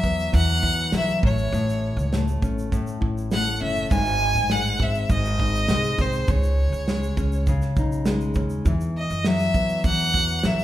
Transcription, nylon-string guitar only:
0.00 0.32 E3 medium
0.00 0.91 F#3 medium
0.00 1.29 B3 medium
0.33 3.83 E3 medium
0.63 3.00 E4 medium
0.92 1.28 F#3 medium
1.23 1.52 A2 medium
1.53 2.71 A2 medium
2.12 3.31 A3 medium
2.43 3.60 C#4 medium
2.73 3.91 A2 medium
3.01 3.96 E4 medium
3.33 3.97 A3 medium
3.61 3.97 C#4 medium
3.91 5.10 G#2 medium
4.51 5.70 G#3 medium
4.81 5.99 C4 medium
5.11 6.29 G#2 medium
5.41 7.21 D#4 medium
5.71 6.89 G#3 medium
6.00 6.35 C4 medium
6.29 7.47 C#3 medium
6.90 8.06 G#3 medium
7.18 8.35 C#4 medium
7.48 8.73 C#3 medium
7.79 8.73 D#4 medium
8.07 8.72 G#3 medium
8.36 8.72 C#4 medium
8.67 9.86 E3 medium
9.26 10.44 F#3 medium
9.55 10.63 B3 medium
9.86 10.63 E3 medium
10.15 10.63 F#4 medium
10.45 10.63 F#3 medium

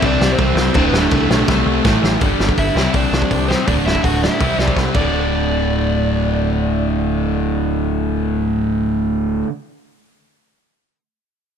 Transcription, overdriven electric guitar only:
0.04 0.29 D4 medium
0.04 0.33 D5 loud
0.31 0.73 C4 medium
0.31 0.76 C5 loud
0.77 0.85 C4 medium
0.77 0.85 C5 medium
0.88 0.95 B3 medium
0.88 0.97 B4 medium
0.97 2.00 A3 medium
0.97 2.04 A4 medium
2.59 2.93 E4 medium
2.59 2.95 E5 medium
2.95 3.46 D4 medium
2.95 3.51 D5 medium
3.48 3.66 C4 medium
3.48 3.67 C5 medium
3.67 3.72 D4 medium
3.67 3.73 D5 loud
3.86 4.03 E4 medium
3.86 4.04 E5 medium
4.03 4.20 F#4 medium
4.03 4.22 F#5 medium
4.24 4.74 E4 medium
4.24 4.73 E5 medium
4.95 9.43 D5 medium

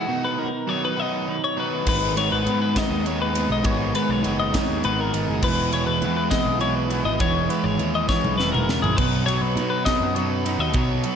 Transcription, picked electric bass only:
1.86 2.28 G#1 loud
2.32 2.47 G#1 medium
2.46 2.74 G#2 medium
2.90 3.46 D#2 medium
3.49 3.65 B1 medium
3.65 3.93 G#1 loud
4.09 4.23 B1 medium
4.25 4.52 F#1 medium
4.69 4.83 D#2 medium
4.84 5.12 G#1 loud
5.14 5.27 G#1 loud
5.28 5.42 F#1 medium
5.42 5.84 E1 loud
5.87 6.04 E1 medium
6.02 6.30 E2 medium
6.45 7.01 B1 medium
7.05 7.20 G#1 loud
7.20 7.48 E1 loud
7.64 7.78 G#1 medium
7.78 8.06 D#2 medium
8.24 8.37 B1 medium
8.38 8.66 E1 medium
8.67 8.81 E1 medium
8.83 8.97 A#1 medium
8.98 9.39 B1 loud
9.41 9.58 B1 medium
9.56 9.84 B2 medium
10.00 10.56 F#2 medium
10.59 10.75 D#2 loud
10.75 11.02 B1 loud

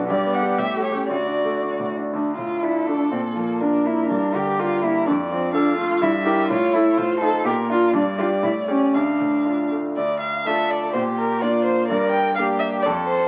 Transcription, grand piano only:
0.00 0.12 B1 soft
0.00 0.12 B3 soft
0.00 0.12 D4 soft
0.00 0.12 F#4 soft
0.10 0.57 G2 soft
0.26 0.52 B3 soft
0.42 0.57 D4 soft
0.42 0.57 G4 soft
0.58 1.08 A2 soft
0.76 1.03 A3 soft
0.92 1.08 C#4 soft
0.92 1.08 G4 soft
1.09 2.10 D2 soft
1.27 1.55 D4 soft
1.45 1.72 A3 soft
1.62 1.90 D4 soft
1.79 2.07 A2 soft
1.97 2.13 D4 soft
2.13 3.08 D2 soft
2.38 2.77 A2 soft
2.62 2.84 D4 soft
2.62 2.85 F4 soft
2.88 3.12 A3 soft
3.12 4.07 A#2 soft
3.35 3.75 F3 soft
3.61 3.83 D4 soft
3.61 3.83 F4 soft
3.85 4.10 A#3 soft
4.10 5.04 G2 soft
4.34 4.73 D3 soft
4.59 4.80 D4 soft
4.59 4.81 G4 soft
4.82 5.06 A#3 soft
5.07 5.99 F2 soft
5.31 5.69 F3 soft
5.54 5.75 F4 soft
5.54 5.76 A4 soft
5.78 6.02 A3 soft
6.01 6.48 G2 medium
6.26 6.47 E4 soft
6.26 6.48 A#4 soft
6.50 6.96 A2 medium
6.75 6.96 E4 soft
6.75 6.96 A4 soft
6.98 7.44 A2 soft
7.22 7.43 D#4 soft
7.22 7.44 F4 soft
7.45 7.92 A#2 soft
7.69 7.91 D4 soft
7.69 7.91 F4 soft
7.93 8.41 G2 medium
8.18 8.41 D4 soft
8.18 8.41 G4 soft
8.43 8.92 A2 soft
8.68 8.91 C#4 soft
8.68 8.91 G4 soft
8.94 9.93 D2 soft
9.20 9.61 A2 soft
9.45 9.68 D4 soft
9.45 9.68 F4 soft
9.71 9.96 A3 soft
9.97 10.44 D2 soft
10.46 10.90 A3 soft
10.46 10.90 D4 soft
10.46 10.90 F4 soft
10.94 11.40 A#2 soft
11.42 11.86 A#3 soft
11.42 11.86 D4 soft
11.42 11.86 F4 soft
11.90 12.36 G2 medium
12.38 12.81 A#3 soft
12.38 12.81 D4 soft
12.38 12.82 G4 soft
12.86 13.28 F2 medium

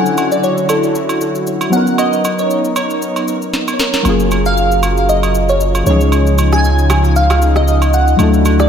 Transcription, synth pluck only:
0.00 0.33 F#5 loud
0.32 0.44 D5 medium
0.44 0.55 C#5 medium
0.70 1.43 A4 medium
1.73 1.84 F#5 loud
1.99 2.40 D#5 loud
2.39 2.74 C#5 medium
2.77 3.25 C#5 medium
3.74 3.80 C#5 medium
3.80 4.48 A#4 medium
4.46 5.11 F5 loud
5.09 5.50 D#5 medium
5.49 5.86 C#5 medium
5.87 6.55 C#5 medium
6.53 7.18 G#5 loud
7.16 7.53 F5 loud
7.57 7.95 D#5 loud
7.94 8.62 F#5 medium
8.60 8.68 D5 medium

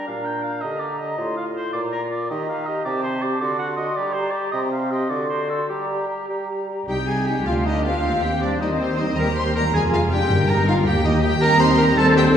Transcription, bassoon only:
0.08 0.62 A#2 soft
0.64 1.17 D3 medium
1.18 1.73 A2 medium
1.74 2.29 A#2 medium
2.31 2.79 D#3 medium
2.86 3.34 C3 medium
3.41 3.90 D3 medium
3.97 4.47 G3 medium
4.53 5.04 C3 medium
5.10 5.62 D3 medium
5.70 6.14 G3 medium
6.30 6.82 G3 soft

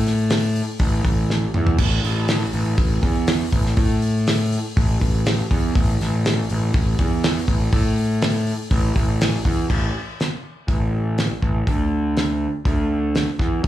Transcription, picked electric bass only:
0.00 0.60 A2 medium
0.80 1.00 A1 loud
1.05 1.45 A1 medium
1.56 1.75 E2 loud
1.78 1.99 A1 loud
2.04 2.44 A1 medium
2.54 2.74 A1 loud
2.78 2.98 A1 loud
3.03 3.42 E2 medium
3.53 3.72 A1 medium
3.77 4.56 A2 medium
4.77 4.96 A1 loud
5.01 5.40 A1 loud
5.51 5.70 E2 loud
5.76 5.95 A1 loud
6.02 6.40 A1 medium
6.51 6.70 A1 loud
6.74 6.93 A1 loud
6.99 7.38 E2 loud
7.48 7.67 A1 medium
7.73 8.51 A2 medium
8.71 8.90 A1 loud
8.96 9.35 A1 medium
9.45 9.65 E2 medium
9.70 9.89 A1 medium
10.68 11.27 A1 medium
11.42 11.62 A1 medium
11.68 12.46 D2 medium
12.65 13.24 D2 loud
13.39 13.59 E2 medium
13.63 13.68 F#2 medium

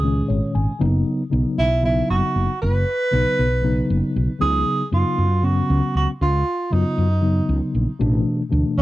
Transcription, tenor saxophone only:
0.00 0.55 G#4 loud
1.59 1.83 E4 medium
1.85 2.09 E4 medium
2.11 2.58 F#4 medium
2.62 4.12 B4 loud
4.41 4.89 G#4 loud
4.94 5.47 F4 medium
5.45 5.96 F#4 medium
5.97 6.08 F#4 medium
6.22 6.75 F4 medium
6.73 7.75 D#4 medium
8.78 8.82 C#4 medium

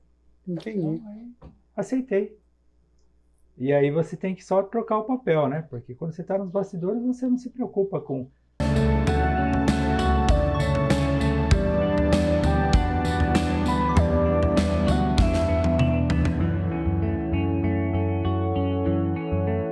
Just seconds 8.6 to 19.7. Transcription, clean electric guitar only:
8.60 8.74 A3 medium
8.60 9.98 F#4 medium
8.76 9.06 A3 medium
9.07 9.66 A3 medium
9.37 10.29 C#4 medium
9.68 10.58 A3 medium
9.99 13.49 F#4 medium
10.59 11.19 A3 medium
10.90 11.57 C#4 medium
11.20 11.57 A3 medium
11.51 13.94 G3 medium
11.81 12.72 D4 medium
12.12 13.03 B3 medium
12.73 13.33 D4 medium
13.04 13.64 B3 medium
13.34 14.25 D4 medium
13.65 14.55 B3 medium
13.95 16.40 G3 medium
14.26 15.16 D4 medium
14.56 15.47 B3 medium
14.87 18.24 F#4 medium
15.17 15.78 D4 medium
15.48 16.09 B3 medium
15.79 16.47 D4 medium
16.10 16.47 B3 medium
16.40 18.85 E3 medium
16.72 17.32 C#4 soft
17.02 17.63 A3 medium
17.33 17.93 C#4 medium
17.64 19.46 A3 medium
17.94 18.55 C#4 medium
18.25 19.72 F#4 medium
18.56 19.15 C#4 soft
18.86 19.72 E3 medium
19.16 19.72 C#4 soft
19.47 19.72 A3 medium

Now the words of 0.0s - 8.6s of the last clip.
Entendi. Então, aceitei. E aí você tem que só trocar o papel, né? Porque quando você está nos bastidores, você não se preocupa com